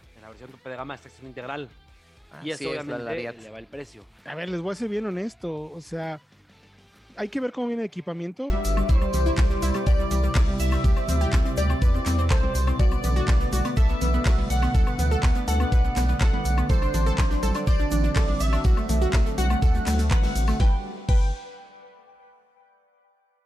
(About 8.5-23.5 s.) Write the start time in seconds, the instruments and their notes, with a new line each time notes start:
Already playing: analog synth pad G3 D4 F#4 B4, synth texture D5 D6, synth pluck E5, analog synth lead E5
8.53 synth arpeggio sound G3, high conga
8.64 analog synth bass G1, open hi-hat, tambourine, shaker
8.77 synth arpeggio sound G3, high woodblock, shaker
8.89 analog synth bass C2, analog synth pad B2 C3 E4, synth arpeggio sound E4, analog synth lead C5, synth pluck C5, kick, tambourine, high conga, shaker
9.01 synth arpeggio sound G3, high woodblock, shaker
9.13 analog synth bass C2, synth arpeggio sound G3, open hi-hat, tambourine, low conga, shaker
9.26 synth arpeggio sound E4, high conga, shaker
9.38 analog synth bass C2, synth arpeggio sound G3, kick, snare, clap, tambourine, shaker
9.50 synth arpeggio sound G3, snare, shaker
9.62 analog synth bass C2, synth arpeggio sound E4, open hi-hat, tambourine, high conga, shaker
9.74 synth arpeggio sound G3, closed hi-hat, high woodblock, shaker
9.86 analog synth bass C2, synth arpeggio sound G4, synth pluck D5, analog synth lead D5, kick, tambourine, shaker
9.99 synth arpeggio sound G3, shaker
10.11 analog synth bass C2, synth arpeggio sound G3, open hi-hat, tambourine, high conga, low conga, shaker
10.23 synth arpeggio sound G3, shaker
10.35 analog synth bass C2, synth arpeggio sound E4, kick, snare, clap, open hi-hat, shaker
10.48 synth arpeggio sound G3, high conga
10.59 analog synth bass C2, synth pluck E5, analog synth lead E5, open hi-hat, tambourine, shaker
10.71 synth arpeggio sound G3, snare, high woodblock, shaker
10.84 analog synth bass D2, synth arpeggio sound G4, kick, tambourine, high conga, shaker
10.96 synth arpeggio sound C4, high woodblock, shaker
11.08 analog synth bass D2, synth arpeggio sound C4, open hi-hat, tambourine, low conga, shaker
11.20 synth arpeggio sound G4, high conga, shaker
11.33 analog synth bass D2, synth arpeggio sound C4, kick, snare, clap, tambourine, shaker
11.45 synth arpeggio sound C4, closed hi-hat, shaker
11.57 analog synth bass D2, synth arpeggio sound G4, analog synth lead D5, synth pluck D5, open hi-hat, tambourine, high conga, shaker
11.70 synth arpeggio sound C4, high woodblock, shaker
11.82 analog synth bass E2, synth arpeggio sound B4, kick, tambourine, shaker
11.94 synth arpeggio sound C4, shaker
12.06 analog synth bass E2, synth arpeggio sound C4, snare, clap, open hi-hat, tambourine, high conga, shaker
12.19 synth arpeggio sound C4, shaker
12.30 analog synth bass C2, synth arpeggio sound A4, synth pluck C5, analog synth lead C5, kick, snare, clap, tambourine, shaker
12.43 synth arpeggio sound C4, high conga
12.55 analog synth bass C2, open hi-hat, tambourine, shaker
12.67 synth arpeggio sound C4, high woodblock, shaker
12.79 analog synth bass B1, analog synth pad D3 A3, synth arpeggio sound F#4, synth pluck D5, analog synth lead D5, kick, tambourine, high conga, shaker
12.91 synth arpeggio sound B3, high woodblock, shaker
13.04 analog synth bass B1, synth arpeggio sound B3, open hi-hat, tambourine, low conga, shaker
13.16 synth arpeggio sound F#4, high conga, shaker
13.28 analog synth bass B1, synth arpeggio sound B3, kick, snare, clap, tambourine, shaker
13.40 synth arpeggio sound B3, snare, shaker
13.52 analog synth bass B1, synth arpeggio sound F#4, open hi-hat, tambourine, high conga, shaker
13.65 synth arpeggio sound B3, closed hi-hat, high woodblock, shaker
13.77 analog synth bass B1, synth arpeggio sound A4, synth pluck E5, analog synth lead E5, kick, tambourine, shaker
13.89 synth arpeggio sound B3, shaker
14.01 analog synth bass B1, synth arpeggio sound B3, open hi-hat, tambourine, high conga, low conga, shaker
14.13 synth arpeggio sound B3, shaker
14.25 analog synth bass B1, synth arpeggio sound F#4, kick, snare, clap, open hi-hat, shaker
14.38 synth arpeggio sound B3, high conga
14.50 analog synth bass B1, analog synth lead F#5, synth pluck F#5, open hi-hat, tambourine, shaker
14.62 synth arpeggio sound B3, snare, high woodblock, shaker
14.75 analog synth bass D2, synth arpeggio sound A4, kick, tambourine, high conga, shaker
14.87 synth arpeggio sound B3, high woodblock, shaker
14.99 analog synth bass D2, synth arpeggio sound B3, open hi-hat, tambourine, low conga, shaker
15.11 synth arpeggio sound A4, high conga, shaker
15.23 analog synth bass D2, synth arpeggio sound B3, kick, snare, clap, tambourine, shaker
15.35 synth arpeggio sound B3, closed hi-hat, shaker
15.48 analog synth bass D2, synth arpeggio sound A4, analog synth lead F#5, synth pluck F#5, open hi-hat, tambourine, high conga, shaker
15.60 synth arpeggio sound B3, high woodblock, shaker
15.72 analog synth bass B1, synth arpeggio sound B4, kick, tambourine, shaker
15.84 synth arpeggio sound B3, shaker
15.96 analog synth bass B1, synth arpeggio sound B3, snare, clap, open hi-hat, tambourine, high conga, shaker
16.09 synth arpeggio sound B3, shaker
16.20 analog synth bass B1, synth arpeggio sound A4, synth pluck F#5, analog synth lead F#5, kick, snare, clap, tambourine, shaker
16.33 synth arpeggio sound B3, high conga
16.45 analog synth bass B1, open hi-hat, tambourine, shaker
16.58 synth arpeggio sound B3, high woodblock, shaker
16.69 analog synth bass A1, analog synth pad F#3 C4, synth arpeggio sound A4, analog synth lead C5, synth pluck C5, kick, tambourine, high conga, shaker
16.82 synth arpeggio sound D4, high woodblock, shaker
16.94 analog synth bass A1, synth arpeggio sound D4, open hi-hat, tambourine, low conga, shaker
17.06 synth arpeggio sound A4, high conga, shaker
17.18 analog synth bass A1, synth arpeggio sound D4, kick, snare, clap, tambourine, shaker
17.31 synth arpeggio sound D4, snare, shaker
17.43 analog synth bass A1, synth arpeggio sound A4, open hi-hat, tambourine, high conga, shaker
17.54 synth arpeggio sound D4, closed hi-hat, high woodblock, shaker
17.67 analog synth bass A1, synth arpeggio sound C5, analog synth lead D5, synth pluck D5, kick, tambourine, shaker
17.79 synth arpeggio sound D4, shaker
17.91 analog synth bass A1, synth arpeggio sound D4, open hi-hat, tambourine, high conga, low conga, shaker
18.04 synth arpeggio sound D4, shaker
18.16 analog synth bass A1, synth arpeggio sound A4, kick, snare, clap, open hi-hat, shaker
18.28 synth arpeggio sound D4, high conga
18.40 analog synth bass A1, analog synth lead E5, synth pluck E5, open hi-hat, tambourine, shaker
18.53 synth arpeggio sound D4, snare, high woodblock, shaker
18.64 analog synth bass B1, synth arpeggio sound F#4, kick, tambourine, high conga, shaker
18.77 synth arpeggio sound A3, high woodblock, shaker
18.89 analog synth bass B1, synth arpeggio sound A3, open hi-hat, low conga, shaker
19.01 synth arpeggio sound F#4, high conga, shaker
19.13 analog synth bass B1, synth arpeggio sound A3, kick, snare, clap, tambourine, shaker
19.26 synth arpeggio sound A3, closed hi-hat, shaker
19.38 analog synth bass B1, synth arpeggio sound F#4, analog synth lead F#5, synth pluck F#5, open hi-hat, tambourine, high conga, shaker
19.50 synth arpeggio sound A3, high woodblock, shaker
19.62 analog synth bass D2, synth arpeggio sound A4, kick, tambourine, shaker
19.75 synth arpeggio sound A3, shaker
19.86 analog synth bass D2, synth arpeggio sound A3, snare, clap, open hi-hat, high conga, shaker
19.99 synth arpeggio sound A3, open hi-hat, shaker
20.11 analog synth bass A1, synth arpeggio sound B4, analog synth lead F#5, synth pluck F#5, kick, clap, tambourine, shaker
20.22 synth arpeggio sound A3, snare, open hi-hat, high conga, shaker
20.36 analog synth bass A1, open hi-hat, shaker
20.47 synth arpeggio sound A3, tambourine, high woodblock, shaker
20.60 analog synth bass G1, analog synth pad G3 D4 F#4 B4, synth arpeggio sound B4, analog synth lead G5, synth pluck G5, kick, snare
21.08 analog synth bass G1, synth arpeggio sound B4, synth pluck G5, analog synth lead G5, kick, crash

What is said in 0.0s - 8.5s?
en la versión tope de gama de extracción integral. y eso es, la obviamente Lariat. eleva el precio. A ver, les voy a ser bien honesto. O sea, hay que ver cómo viene el equipamiento.